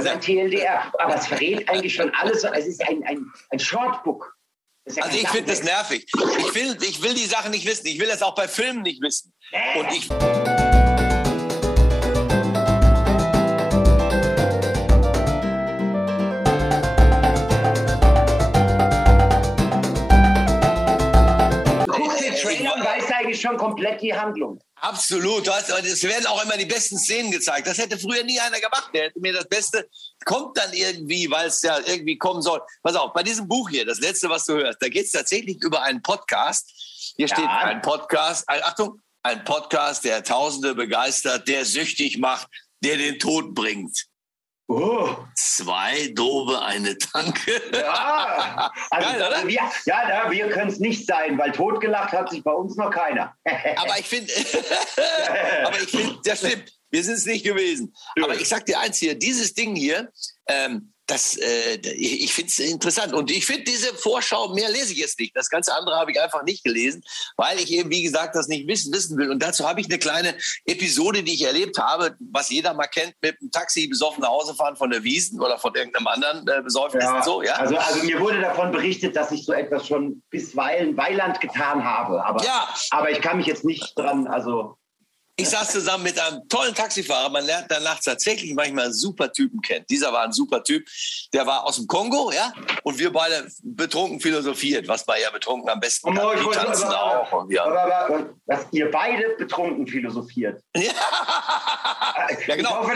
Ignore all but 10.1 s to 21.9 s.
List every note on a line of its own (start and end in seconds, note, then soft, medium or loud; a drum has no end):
10.20 10.70 B2 soft
10.20 10.54 B2 medium
10.20 10.28 A3 soft
10.20 10.44 D4 medium
10.20 10.29 D4 medium
10.20 10.29 F#4 medium
10.20 10.45 A4 medium
10.20 10.45 B4 medium
10.20 10.45 D5 medium
10.20 10.45 D5 loud
10.20 pandeiro medium
10.20 maracas medium
10.20 surdo medium
10.34 10.56 A3 medium
10.34 10.56 D4 soft
10.34 10.56 F#4 medium
10.34 pandeiro soft
10.34 maracas soft
10.45 10.56 D4 soft
10.45 10.57 A4 soft
10.45 10.57 B4 soft
10.45 10.57 D5 medium
10.45 10.95 F#5 loud
10.45 pandeiro medium
10.58 10.70 B2 medium
10.58 10.94 A3 medium
10.58 10.68 D4 medium
10.58 10.94 D4 medium
10.58 10.94 F#4 medium
10.58 10.68 A4 medium
10.58 10.68 B4 medium
10.58 10.68 D5 medium
10.58 pandeiro medium
10.58 maracas medium
10.58 surdo soft
10.72 11.22 F#2 medium
10.72 11.06 B2 medium
10.72 pandeiro medium
10.72 maracas medium
10.72 surdo loud
10.86 10.97 A4 soft
10.86 10.97 B4 soft
10.86 10.98 D5 soft
10.86 pandeiro soft
10.86 maracas soft
10.97 11.14 A3 medium
10.97 11.10 D4 medium
10.97 11.14 D4 medium
10.97 11.14 F#4 medium
10.97 11.10 A4 medium
10.97 11.09 B4 medium
10.97 11.08 D5 medium
10.97 11.23 F#5 medium
10.97 pandeiro medium
11.09 11.22 D3 medium
11.09 11.23 A4 soft
11.09 11.23 B4 soft
11.09 11.22 D5 soft
11.09 pandeiro medium
11.09 maracas medium
11.09 surdo soft
11.25 11.75 E3 soft
11.25 11.58 E3 medium
11.25 11.49 B3 soft
11.25 11.50 D4 medium
11.25 11.49 E4 medium
11.25 11.49 G#4 medium
11.25 11.50 G#4 medium
11.25 11.50 B4 medium
11.25 11.50 D5 medium
11.25 pandeiro medium
11.25 maracas medium
11.25 surdo medium
11.39 pandeiro soft
11.39 maracas soft
11.50 11.62 E4 soft
11.50 11.62 G#4 soft
11.50 11.61 B4 soft
11.50 11.61 D5 soft
11.50 pandeiro medium
11.50 maracas medium
11.62 11.74 E3 medium
11.62 11.98 B3 medium
11.62 11.98 D4 medium
11.62 11.98 G#4 medium
11.62 11.89 G#4 soft
11.62 11.88 B4 soft
11.62 11.88 D5 soft
11.62 pandeiro medium
11.62 maracas medium
11.62 surdo soft
11.76 11.99 B2 medium
11.76 12.27 B2 soft
11.76 pandeiro medium
11.76 maracas medium
11.76 surdo medium
11.90 11.99 E4 medium
11.90 11.99 G#4 medium
11.90 11.99 B4 medium
11.90 11.99 D5 medium
11.90 pandeiro soft
11.90 maracas soft
12.01 12.20 B3 soft
12.01 12.20 D4 soft
12.01 12.14 E4 medium
12.01 12.14 G#4 medium
12.01 12.20 G#4 medium
12.01 12.13 B4 medium
12.01 12.15 B4 medium
12.01 12.12 D5 medium
12.01 pandeiro medium
12.01 maracas medium
12.14 12.26 B2 medium
12.14 12.27 G#4 soft
12.14 12.27 B4 soft
12.14 12.27 D5 soft
12.14 12.21 D5 medium
12.14 pandeiro soft
12.14 maracas medium
12.14 surdo soft
12.28 12.62 A2 medium
12.28 12.79 A2 soft
12.28 12.38 G3 soft
12.28 12.39 C4 soft
12.28 12.39 E4 medium
12.28 12.52 G4 medium
12.28 12.53 C5 medium
12.28 12.42 C5 medium
12.28 12.53 E5 medium
12.28 12.54 A5 medium
12.28 pandeiro medium
12.28 maracas medium
12.28 surdo soft
12.43 12.64 G3 medium
12.43 12.65 C4 medium
12.43 12.65 E4 medium
12.43 pandeiro soft
12.43 maracas soft
12.53 12.64 G4 soft
12.53 12.64 C5 soft
12.53 12.65 E5 soft
12.53 13.04 E5 medium
12.53 12.65 A5 soft
12.53 pandeiro medium
12.65 12.78 A2 medium
12.65 13.02 G3 medium
12.65 13.03 C4 medium
12.65 13.03 E4 medium
12.65 12.76 G4 medium
12.65 12.76 C5 medium
12.65 12.76 E5 medium
12.65 12.76 A5 medium
12.65 pandeiro medium
12.65 maracas medium
12.65 surdo soft
12.82 13.15 A2 loud
12.82 13.31 E3 medium
12.82 pandeiro medium
12.82 maracas medium
12.82 surdo loud
12.94 13.05 C5 soft
12.94 13.05 E5 soft
12.94 13.05 A5 soft
12.94 pandeiro soft
12.94 maracas soft
13.05 13.22 G3 medium
13.05 13.22 C4 medium
13.05 13.22 E4 medium
13.05 13.18 G4 medium
13.05 13.18 C5 medium
13.05 13.18 E5 medium
13.05 13.69 E5 loud
13.05 13.17 A5 medium
13.05 pandeiro medium
13.18 13.31 E3 medium
13.18 13.32 C5 soft
13.18 13.31 E5 soft
13.18 13.31 A5 soft
13.18 pandeiro medium
13.18 maracas medium
13.18 surdo soft
13.33 13.83 A2 medium
13.33 13.73 E3 medium
13.33 13.68 G3 medium
13.33 13.68 C4 medium
13.33 13.68 E4 medium
13.33 13.57 G4 medium
13.33 13.58 C5 medium
13.33 13.59 E5 medium
13.33 13.59 A5 medium
13.33 pandeiro medium
13.33 maracas medium
13.33 surdo medium
13.47 pandeiro soft
13.47 maracas soft
13.58 13.71 G4 soft
13.58 13.71 C5 medium
13.58 13.70 E5 medium
13.58 13.69 A5 soft
13.58 pandeiro medium
13.70 13.83 A2 medium
13.70 14.07 G3 medium
13.70 14.07 C4 medium
13.70 14.07 E4 medium
13.70 13.97 C5 soft
13.70 14.08 D5 loud
13.70 13.97 E5 soft
13.70 13.96 A5 soft
13.70 pandeiro medium
13.70 maracas medium
13.70 surdo soft
13.85 14.35 E3 medium
13.85 14.08 E3 medium
13.85 pandeiro medium
13.85 maracas medium
13.85 surdo loud
13.99 14.08 G4 medium
13.99 14.08 C5 medium
13.99 14.08 E5 medium
13.99 14.08 A5 medium
13.99 pandeiro soft
13.99 maracas soft
13.99 surdo soft
14.10 14.35 G3 medium
14.10 14.35 C4 medium
14.10 14.36 E4 medium
14.10 14.23 G4 medium
14.10 14.23 C5 medium
14.10 14.48 C5 medium
14.10 14.22 E5 medium
14.10 14.21 A5 medium
14.10 pandeiro medium
14.22 14.35 D3 medium
14.22 14.36 C5 soft
14.22 14.36 E5 soft
14.22 14.35 A5 soft
14.22 pandeiro soft
14.22 maracas medium
14.22 surdo soft
14.37 14.87 G2 soft
14.37 14.71 G2 medium
14.37 14.46 F3 soft
14.37 14.47 A#3 soft
14.37 14.47 D4 medium
14.37 14.61 G4 medium
14.37 14.62 A#4 medium
14.37 14.62 D5 medium
14.37 14.63 F5 medium
14.37 pandeiro medium
14.37 maracas medium
14.37 surdo medium
14.50 14.72 F3 medium
14.50 14.73 A#3 medium
14.50 14.73 D4 medium
14.50 14.62 A#4 medium
14.50 pandeiro soft
14.50 maracas soft
14.62 14.74 G4 soft
14.62 14.74 A#4 medium
14.62 14.75 C5 medium
14.62 14.74 D5 soft
14.62 14.75 F5 soft
14.62 pandeiro medium
14.62 maracas medium
14.74 14.87 G2 medium
14.74 15.10 F3 medium
14.74 15.11 A#3 medium
14.74 15.11 D4 medium
14.74 14.85 G4 medium
14.74 14.85 A#4 medium
14.74 14.85 D5 medium
14.74 14.85 F5 medium
14.74 pandeiro medium
14.74 maracas medium
14.74 surdo soft
14.89 15.23 G2 medium
14.89 15.39 D3 medium
14.89 14.96 D5 medium
14.89 pandeiro medium
14.89 maracas medium
14.89 surdo medium
15.03 15.13 A#4 soft
15.03 15.14 D5 soft
15.03 15.16 D5 medium
15.03 15.15 F5 soft
15.03 pandeiro soft
15.03 maracas soft
15.14 15.37 F3 medium
15.14 15.37 A#3 medium
15.14 15.38 D4 medium
15.14 15.27 G4 medium
15.14 15.27 A#4 medium
15.14 15.27 D5 medium
15.14 15.93 E5 loud
15.14 15.25 F5 medium
15.14 pandeiro medium
15.14 maracas medium
15.27 15.39 D3 medium
15.27 15.40 A#4 soft
15.27 15.40 D5 soft
15.27 15.40 F5 soft
15.27 pandeiro medium
15.27 maracas medium
15.27 surdo soft
15.42 15.91 C3 medium
15.42 15.66 G3 soft
15.42 15.66 A#3 soft
15.42 15.65 E4 medium
15.42 15.67 E4 medium
15.42 15.66 A#4 medium
15.42 15.66 C5 medium
15.42 15.67 E5 medium
15.66 15.79 E4 soft
15.66 15.79 A#4 soft
15.66 15.78 C5 soft
15.66 15.77 E5 soft
15.79 16.15 G3 medium
15.79 16.15 A#3 medium
15.79 16.15 E4 medium
15.79 16.05 A#4 soft
15.79 16.05 C5 soft
15.79 16.05 E5 soft
15.94 16.43 G2 medium
15.94 16.33 D5 medium
16.07 16.16 E4 medium
16.07 16.16 A#4 medium
16.07 16.16 C5 medium
16.07 16.17 E5 medium
16.18 16.36 G3 medium
16.18 16.36 A#3 medium
16.18 16.31 E4 medium
16.18 16.36 E4 medium
16.18 16.31 A#4 medium
16.18 16.31 C5 medium
16.18 16.29 E5 medium
16.31 16.45 A#4 soft
16.31 16.83 C5 medium
16.31 16.44 C5 soft
16.31 16.44 E5 soft
16.45 16.95 D3 medium
16.45 16.79 D3 loud
16.45 16.55 C4 medium
16.45 16.58 D4 medium
16.45 16.55 F4 medium
16.45 16.58 A4 medium
16.45 16.55 A4 medium
16.45 16.58 C5 medium
16.45 16.58 F5 medium
16.45 pandeiro medium
16.45 tamborim medium
16.45 maracas medium
16.45 surdo medium
16.59 16.94 C4 medium
16.59 16.94 F4 medium
16.59 16.95 A4 medium
16.59 16.70 A4 soft
16.59 16.70 C5 soft
16.59 16.70 F5 soft
16.59 pandeiro soft
16.59 maracas soft
16.59 surdo soft
16.71 muted cavaquinho stroke soft
16.71 pandeiro medium
16.71 tamborim medium
16.71 maracas medium
16.83 16.95 A2 medium
16.83 17.09 A4 medium
16.83 17.09 C5 medium
16.83 17.38 C5 medium
16.83 17.09 F5 medium
16.83 pandeiro medium
16.83 maracas medium
16.83 surdo soft
16.97 17.47 A2 medium
16.97 17.42 D3 loud
16.97 17.20 C4 medium
16.97 17.20 F4 medium
16.97 17.20 A4 medium
16.97 pandeiro medium
16.97 tamborim medium
16.97 maracas medium
16.97 surdo loud
17.11 17.22 A4 soft
17.11 17.22 C5 soft
17.11 17.22 F5 soft
17.11 pandeiro soft
17.11 tamborim medium
17.11 maracas soft
17.22 17.48 C4 soft
17.22 17.35 D4 medium
17.22 17.48 F4 medium
17.22 17.34 A4 medium
17.22 17.49 A4 medium
17.22 17.33 C5 soft
17.22 17.33 F5 medium
17.22 pandeiro medium
17.22 tamborim medium
17.34 17.48 A4 medium
17.34 17.52 A4 medium
17.34 17.48 C5 medium
17.34 17.47 F5 medium
17.34 pandeiro medium
17.34 maracas medium
17.48 17.94 A2 loud
17.48 18.00 D3 medium
17.48 17.61 D4 medium
17.48 17.61 A4 medium
17.48 17.62 C5 medium
17.48 17.88 C5 medium
17.48 17.61 F5 medium
17.48 pandeiro medium
17.48 maracas medium
17.48 surdo medium
17.62 17.99 C4 medium
17.62 17.99 F4 medium
17.62 17.74 A4 soft
17.62 17.99 A4 medium
17.62 17.74 C5 soft
17.62 17.74 F5 soft
17.62 pandeiro soft
17.62 tamborim medium
17.62 maracas soft
17.74 muted cavaquinho stroke soft
17.74 pandeiro medium
17.74 maracas medium
17.86 18.00 A4 medium
17.86 18.00 C5 medium
17.86 17.94 C5 medium
17.86 18.00 F5 medium
17.86 pandeiro medium
17.86 maracas medium
17.86 surdo soft
18.01 18.46 A2 medium
18.01 18.51 A2 medium
18.01 18.37 C4 medium
18.01 18.25 D4 soft
18.01 18.37 F4 medium
18.01 18.26 A4 soft
18.01 18.37 A4 medium
18.01 18.27 C5 medium
18.01 18.38 D5 loud
18.01 18.27 F5 medium
18.01 pandeiro medium
18.01 tamborim medium
18.01 maracas medium
18.01 surdo loud
18.16 pandeiro soft
18.16 tamborim medium
18.16 maracas soft
18.27 18.39 D4 medium
18.27 18.39 A4 medium
18.27 18.38 C5 medium
18.27 18.37 F5 medium
18.27 pandeiro medium
18.27 maracas medium
18.38 18.62 D4 medium
18.38 18.62 F4 medium
18.38 18.53 A4 soft
18.38 18.63 A#4 medium
18.38 18.52 C5 soft
18.38 18.46 E5 medium
18.38 18.52 F5 soft
18.38 pandeiro medium
18.38 maracas medium
18.38 surdo soft
18.54 18.87 G2 loud
18.54 19.03 G3 medium
18.54 18.66 F4 medium
18.54 18.66 A#4 medium
18.54 18.66 D5 medium
18.54 19.54 F5 loud
18.54 18.66 G5 medium
18.54 pandeiro medium
18.54 tamborim medium
18.54 maracas medium
18.54 surdo medium
18.67 19.02 D4 medium
18.67 19.03 F4 medium
18.67 18.78 A#4 soft
18.67 19.03 A#4 medium
18.67 18.78 D5 soft
18.67 18.78 G5 soft
18.67 pandeiro soft
18.67 maracas soft
18.67 surdo soft
18.79 muted cavaquinho stroke soft
18.79 pandeiro medium
18.79 tamborim medium
18.91 19.03 D3 medium
18.91 19.18 A#4 soft
18.91 19.17 D5 medium
18.91 19.17 G5 medium
18.91 pandeiro medium
18.91 maracas medium
18.91 surdo soft
19.06 19.50 G2 loud
19.06 19.55 D3 medium
19.06 19.28 D4 medium
19.06 19.28 F4 medium
19.06 19.28 A#4 medium
19.06 pandeiro medium
19.06 tamborim medium
19.06 maracas medium
19.06 surdo loud
19.19 19.30 A#4 soft
19.19 19.31 D5 soft
19.19 19.31 G5 medium
19.19 pandeiro soft
19.19 tamborim medium
19.19 maracas soft
19.31 19.55 D4 medium
19.31 19.43 F4 soft
19.31 19.56 F4 medium
19.31 19.44 A#4 medium
19.31 19.56 A#4 medium
19.31 19.43 D5 soft
19.31 19.42 G5 medium
19.31 pandeiro medium
19.31 tamborim medium
19.31 maracas medium
19.43 19.57 A#4 soft
19.43 19.57 D5 medium
19.43 19.56 G5 medium
19.43 pandeiro medium
19.43 maracas medium
19.57 20.02 C3 loud
19.57 20.07 C3 medium
19.57 19.66 G3 medium
19.57 19.66 A#3 medium
19.57 19.70 E4 medium
19.57 19.66 E4 medium
19.57 19.70 A#4 medium
19.57 19.70 C5 medium
19.57 19.70 E5 medium
19.57 pandeiro medium
19.57 maracas medium
19.57 surdo medium
19.71 20.06 G3 medium
19.71 20.07 A#3 medium
19.71 20.07 E4 medium
19.71 19.82 A#4 soft
19.71 19.82 C5 soft
19.71 19.82 E5 soft
19.71 pandeiro soft
19.71 tamborim medium
19.71 maracas soft
19.83 muted cavaquinho stroke soft
19.83 pandeiro medium
19.83 maracas medium
19.95 20.08 A#4 medium
19.95 20.08 C5 medium
19.95 20.08 E5 medium
19.95 pandeiro medium
19.95 maracas medium
19.95 surdo soft
20.09 20.60 G2 medium
20.09 20.54 G3 medium
20.09 20.45 G3 medium
20.09 20.45 A#3 medium
20.09 20.33 E4 medium
20.09 20.45 E4 medium
20.09 20.34 A#4 medium
20.09 20.34 C5 soft
20.09 20.34 E5 medium
20.09 20.49 G5 loud
20.09 pandeiro medium
20.09 tamborim medium
20.09 maracas medium
20.09 surdo medium
20.24 pandeiro soft
20.24 tamborim medium
20.24 maracas soft
20.34 20.47 E4 medium
20.34 20.47 A#4 medium
20.34 20.46 C5 medium
20.34 20.45 E5 medium
20.34 pandeiro medium
20.46 20.70 C4 medium
20.46 20.70 E4 medium
20.46 20.71 A4 medium
20.46 20.60 A#4 soft
20.46 20.60 C5 soft
20.46 20.60 E5 medium
20.46 20.99 E5 medium
20.46 pandeiro medium
20.46 maracas medium
20.46 surdo soft
20.61 20.95 F3 loud
20.61 21.11 F3 medium
20.61 20.73 F4 medium
20.61 20.74 A4 medium
20.61 20.74 C5 medium
20.61 20.74 E5 medium
20.61 pandeiro medium
20.61 tamborim medium
20.61 maracas medium
20.61 surdo medium
20.75 20.86 A4 soft
20.75 20.86 C5 soft
20.75 20.86 E5 soft
20.75 pandeiro soft
20.75 maracas soft
20.75 surdo soft
20.86 21.36 C4 medium
20.86 21.36 E4 medium
20.86 21.36 A4 medium
20.86 muted cavaquinho stroke soft
20.86 pandeiro medium
20.86 tamborim medium
20.86 maracas medium
20.98 21.11 C3 medium
20.98 21.25 A4 soft
20.98 21.25 C5 medium
20.98 21.25 E5 medium
20.98 21.49 E5 loud
20.98 pandeiro medium
20.98 maracas medium
20.98 surdo soft
21.13 21.64 C3 medium
21.13 21.58 F3 loud
21.13 pandeiro medium
21.13 tamborim medium
21.13 maracas medium
21.13 surdo loud
21.27 21.37 A4 soft
21.27 21.38 C5 soft
21.27 21.38 E5 soft
21.27 pandeiro soft
21.27 tamborim medium
21.27 maracas soft
21.38 21.75 C4 medium
21.38 21.75 E4 medium
21.38 21.51 F4 medium
21.38 21.50 A4 medium
21.38 21.75 A4 medium
21.38 21.50 C5 medium
21.38 21.49 E5 medium
21.38 pandeiro medium
21.38 tamborim medium
21.50 21.64 A4 medium
21.50 21.64 C5 medium
21.50 21.64 C5 soft
21.50 21.64 E5 medium
21.50 pandeiro medium
21.50 maracas medium
21.65 21.85 C3 loud
21.65 21.85 F3 medium
21.65 21.77 F4 medium
21.65 21.78 A4 medium
21.65 21.78 C5 medium
21.65 21.85 D5 medium
21.65 21.77 E5 medium
21.65 pandeiro medium
21.65 maracas medium
21.65 surdo medium
21.79 21.85 C4 medium
21.79 21.85 E4 medium
21.79 21.85 A4 soft
21.79 21.85 A4 medium
21.79 21.85 C5 soft
21.79 21.85 E5 soft
21.79 pandeiro soft
21.79 tamborim medium
21.79 maracas soft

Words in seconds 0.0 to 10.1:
ist ein TLDR. Aber es verrät eigentlich schon alles. Es ist ein, ein, ein Shortbook. Ja also ich finde das nervig. Ich will, ich will die Sachen nicht wissen. Ich will das auch bei Filmen nicht wissen. Äh, und ich